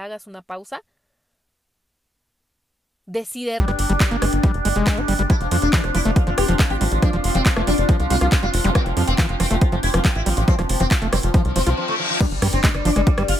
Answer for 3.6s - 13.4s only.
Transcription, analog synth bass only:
3.68 G1
3.79 G1
3.90 G1
4.11 G1
4.22 G1
4.33 G1
4.54 F1
4.65 G1
4.76 F1
4.97 G1
5.08 G1
5.19 G1
5.41 F1
5.51 F2
5.62 F1
5.84 F1
5.95 F1
6.05 F1
6.27 G1
6.38 F1
6.49 F1
6.70 A1
6.81 A1
6.92 A1
7.13 F1
7.24 F1
7.35 F1
7.56 F1
7.67 F1
7.78 F1
8.00 C2
8.10 C2
8.21 C2
8.43 F1
8.54 F1
8.64 F1
8.86 F1
8.97 F2
9.07 F1
9.29 F1
9.40 F1
9.51 F1
9.72 G1
9.83 F1
9.94 F1
10.15 A1
10.26 A1
10.37 A1
10.59 F1
10.69 F1
10.80 F1
11.02 F1
11.13 F1
11.23 F1
11.45 C2
11.56 F1
11.67 C2
12.31 G1
12.42 G2
12.53 G1
12.74 G1
12.85 G1
12.96 G1
13.18 G#1
13.28 G1

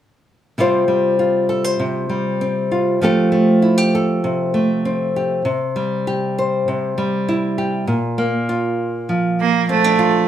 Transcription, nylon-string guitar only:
0.58 C3 G3 C4 F4 C5
0.88 G3
1.19 F4
1.49 A4
1.64 C5
1.79 C3
2.09 G3
2.41 C4
2.71 F4
3.01 F3 A3 C4 G4 A4
3.32 A3
3.62 E4
3.78 G4
3.95 A4
4.24 C3
4.54 A3
4.85 C4
5.16 G4
5.45 C3
5.76 G3
6.07 G4
6.38 C5
6.68 C3
6.98 G3
7.28 E4
7.58 G4
7.87 A#2
8.18 A#3
8.49 F4
9.09 F3
9.69 C4
9.84 D4
9.99 F4

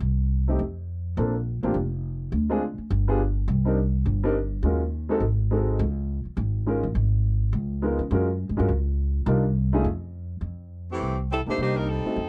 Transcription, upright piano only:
0.48 A3 C4 D#4 G4
1.17 A#3 C4 D4 F4 A4
1.63 A#3 C4 D4 F4 G4
2.50 G#3 C4 D4 F4 G#4
3.08 G3 B3 D4 F4 G#4
3.65 G3 C4 D4 D#4 A#4
4.23 G3 C4 D4 D#4 A#4
4.64 G#3 C#4 F4 F#4 A#4
5.09 G#3 C4 D#4 F#4 A4
5.51 G#3 C4 D#4 F#4 A4
6.66 G#3 C#4 D#4 F4 A#4
7.82 G#3 B3 D#4 F4 A#4
8.11 G#3 C#4 F4 F#4 A#4
8.57 G#3 C#4 F4 F#4 A#4
9.26 G3 D4 D#4 F4 A#4
9.73 A3 C#4 D#4 F4 G#4
11.47 A#3 D4 D#4 G4
12.05 A3 C4 D#4 F#4

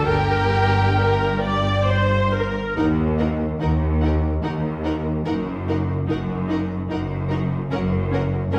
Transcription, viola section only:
0.06 A#4
0.97 A#4
1.43 D5
1.88 C5
2.33 A#4
2.77 D#4
3.20 D#4
3.61 D#4
4.02 D#4
4.43 D#4
4.85 D#4
5.27 D#4
5.68 D#4
6.07 D#4
6.48 D#4
6.90 D#4
7.31 D#4
7.71 C#4
8.12 C#4
8.53 C#4

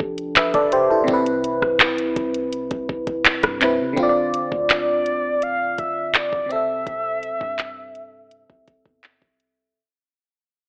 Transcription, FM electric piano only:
Already playing: F3 D4 G4 A4
0.37 B4 E5
0.54 A4 D5
0.73 G4 C5
0.91 E4 A4
1.04 C3 C4
1.10 E4 B4
3.60 C3 C4 E4
3.65 B4
3.93 D3 C4
4.00 F4 D5
4.09 D5
6.46 C3 C4
6.53 A4 E5

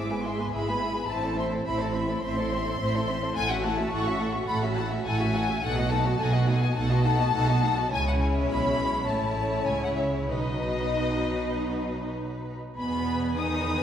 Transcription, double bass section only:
Already playing: G#1
0.53 G#1
1.08 A1
1.65 A1
2.22 A1
2.79 A1
3.35 A1
3.92 A1
4.48 A1
5.06 A1
5.63 B1
6.20 B1
6.78 B1
7.35 B1
7.92 C#2
8.50 B1
9.07 A1
9.67 C#2
10.29 B1
12.79 E2

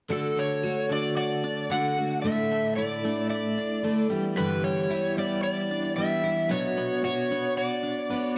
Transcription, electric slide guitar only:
0.13 A4
0.39 C#5
0.93 D5
1.17 D5
1.71 F#5
2.22 E5
2.76 D5
3.30 D5
4.38 B4
4.64 C#5
5.19 D5
5.43 D5
5.96 E5
6.51 C#5
7.05 C#5
7.58 D5

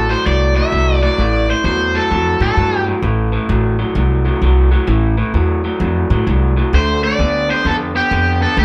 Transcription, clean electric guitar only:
0.09 A2 F#3
0.26 A2 F#3
0.56 A2 F#3
0.72 A2 F#3
1.03 A2 F#3
1.19 A2 E3
1.49 A2 E3
1.65 A2 F#3
1.94 A2 F#3
2.10 A2 F#3
2.40 A2 F#3
2.57 A2 F#3
2.87 A2 F#3
3.03 A2 E3
3.32 A2 E3
3.49 A2 F#3
3.79 A2 F#3
3.95 A2 F#3
4.25 A2 F#3
4.42 A2 F#3
4.71 A2 F#3
4.87 A2 E3
5.18 A2 E3
5.34 A2 F#3
5.64 A2 F#3
5.81 A2 F#3
6.10 A2 F#3
6.26 A2 F#3
6.57 A2 F#3
6.73 D3 A3
7.03 D3 A3
7.19 D3 B3
7.49 D3 B3
7.65 D3 B3
7.95 D3 B3
8.11 D3 B3
8.41 D3 B3
8.57 D3 A3

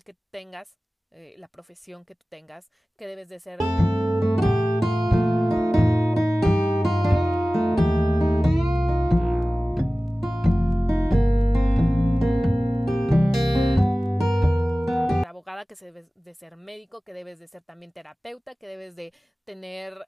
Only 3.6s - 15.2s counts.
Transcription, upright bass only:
Already playing: F2
3.78 G2
4.45 A2
5.11 A#2
5.56 muted upright bass stroke
5.77 A2
6.45 G2
7.11 F2
7.77 D#2
8.44 C2
9.10 A#1
9.77 A1
10.44 F1
11.11 G1
11.76 A1
12.43 A#1
13.08 C2
13.75 G2
14.42 E2
15.09 F2

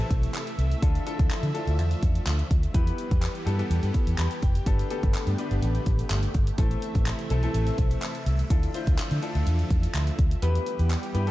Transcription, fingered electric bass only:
0.11 B1
0.58 C2
0.82 D2
1.19 D2
1.43 D3
1.67 D2
1.79 E2
2.03 E2
2.26 D2
2.51 D2
2.74 E2
3.11 E2
3.46 G2
3.70 E2
3.83 G2
4.07 E2
4.18 E2
4.43 F1
4.66 G1
5.03 G1
5.27 G2
5.51 G1
5.62 A1
5.86 A1
6.10 G1
6.35 G1
6.58 A1
6.95 A1
7.30 B1
7.54 A1
7.78 B1
8.26 C2
8.50 D2
8.87 D2
8.98 muted fingered electric bass stroke
9.11 D3
9.35 D2
9.46 E2
9.70 E2
9.94 D2
10.19 D2
10.42 E2
10.79 E2
11.15 G2

